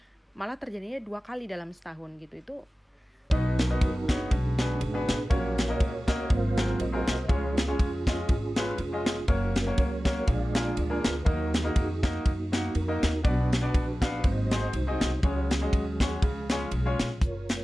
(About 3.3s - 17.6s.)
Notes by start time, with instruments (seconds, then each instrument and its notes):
3.31 upright bass B1, grand piano B2 B3 D#4 F#4 B4 D#5, tonewheel organ F#3 B3 D#4 F#4 B4, kick, ride
3.59 tonewheel organ D#4 F#4 A#4, snare, ride
3.70 grand piano B3 D#4 F#4 B4 D#5
3.81 upright bass F#1, kick, ride
4.08 grand piano B3 D#4 F#4 B4 C#5, tonewheel organ D4 G#4, kick, snare, ride
4.30 upright bass B1, grand piano B2, tonewheel organ D3 G#3 C#4, kick, ride
4.58 grand piano B3 D4 F#4 G#4 B4, snare, ride
4.81 upright bass G#1, tonewheel organ D4 G#4 B4, ride
4.94 grand piano B3 D4 F#4 G#4 B4
5.09 upright bass A1, snare, ride
5.30 upright bass A#1, grand piano A#2 A#3 C#4 F#4 A#4 C#5, tonewheel organ F#3 A#3 C#4 F#4 A#4 C#5, kick, ride
5.58 snare, ride
5.69 grand piano A#3 C#4 F#4 A#4 D#5
5.80 upright bass C#2, kick, ride
6.07 grand piano A#3 C#4 F#4 A#4 D#5, kick, snare, ride
6.30 upright bass G#1, grand piano G#2, tonewheel organ F#3 A#3 C4 F4 A#4 C5 F5, kick, ride
6.57 grand piano C4 F4 F#4 G#4 A#4, snare, ride
6.79 upright bass A#1, tonewheel organ F#4 C5 D#5, ride
6.92 grand piano C4 F4 F#4 G#4 A#4
7.08 upright bass C2, snare, ride
7.28 upright bass C#2, grand piano C#3 G#3 C#4 F4 G#4 C#5, tonewheel organ F3 G#3 C#4 F4 G#4 C#5, kick, ride
7.57 tonewheel organ C#4 F4 G#4, snare, ride
7.68 grand piano G#3 C#4 F4 G#4 C#5
7.79 upright bass F2, kick, ride
8.07 grand piano G#3 C#4 F4 G#4 D#5, kick, snare, ride
8.29 upright bass G#1, kick, ride
8.56 grand piano G#3 C#4 F4 G#4 B4, snare, ride
8.78 upright bass F1, tonewheel organ C#4 F4 G#4, ride
8.93 grand piano G#3 C#4 F4 G#4 D#5
9.06 snare, ride
9.28 upright bass F#1, tonewheel organ F#3 A#3 C#4 F#4 A#4, grand piano A#3 C#4 F#4 A#4 C#5, kick, ride
9.56 snare, ride
9.67 grand piano A#3 C#4 F#4 A#4 C#5
9.78 upright bass C#2, tonewheel organ F#4 A#4 C#5, kick, ride
10.05 grand piano A#3 C#4 F#4 A#4 C#5, kick, snare, ride
10.27 upright bass A#1, grand piano A#2, tonewheel organ F3 G#3 D4 G#4 D5 F5, kick, ride
10.55 grand piano A#3 D4 F4 G#4 A#4, tonewheel organ F4 G#4 D5, snare, ride
10.77 upright bass D2, ride
10.90 grand piano A#3 D4 F4 G#4 A#4
11.04 upright bass D2, tonewheel organ B4, snare, ride
11.25 upright bass D#2, grand piano D#3 A#3 D#4 F#4 A#4 D#5, tonewheel organ F#3 A#3 D#4 F#4 A#4, kick, ride
11.54 tonewheel organ D#4 G#4, snare, ride
11.64 grand piano A#3 D#4 F#4 A#4 D#5
11.76 upright bass F2, kick, ride
12.03 grand piano A#3 D#4 F#4 A#4 D#5, tonewheel organ A#3 D#4 F#4, kick, snare, ride
12.26 upright bass F#2, kick, ride
12.52 grand piano A#3 D#4 F#4 A#4 F#5, snare, ride
12.75 upright bass F2, tonewheel organ D#4 F#4 A#4, ride
12.88 grand piano A#3 D#4 F#4 A#4 D#5
13.03 upright bass D#2, snare, ride
13.24 upright bass B1, grand piano B2 B3 D4 F#4 B4 D5, tonewheel organ F#3 B3 D4 F#4 B4, kick, ride
13.53 snare, ride
13.62 grand piano B3 D4 F#4 B4 D5
13.74 upright bass A#1, kick, ride
14.01 grand piano B3 D4 F#4 B4 F5, kick, snare, ride
14.23 upright bass G#1, grand piano G#2, tonewheel organ F#3 A#3 C4 F#4 C5 D#5, kick, ride
14.51 grand piano C4 D#4 F#4 G#4 C5, snare, ride
14.73 upright bass C2, tonewheel organ D#4 F#4 C5, ride
14.87 grand piano C4 D#4 F#4 G#4 D#5
15.01 upright bass C2, snare, ride
15.22 upright bass C#2, grand piano C#3 G#3 C#4 F#4 G#4 C#5, tonewheel organ F#3 G#3 C#4 F#4 G#4 C#5, kick, ride
15.51 tonewheel organ C#4 G#4, snare, ride
15.61 grand piano G#3 C#4 F#4 G#4 D#5
15.73 upright bass D#2, kick, ride
16.00 grand piano G#3 C#4 F#4 G#4 C#5, kick, snare, ride
16.22 upright bass C#2, grand piano C#3, tonewheel organ F3 G#3 C#4, kick, ride
16.49 grand piano G#3 C#4 F4 G#4 C#5, snare, ride
16.71 upright bass B1, ride
16.86 grand piano G#3 C#4 F4 G#4 C#5
17.00 upright bass A#1, snare, ride
17.21 upright bass F#1, tonewheel organ F4 A#4 C#5, kick, closed hi-hat
17.49 tonewheel organ G#3 A#3 F4, snare, closed hi-hat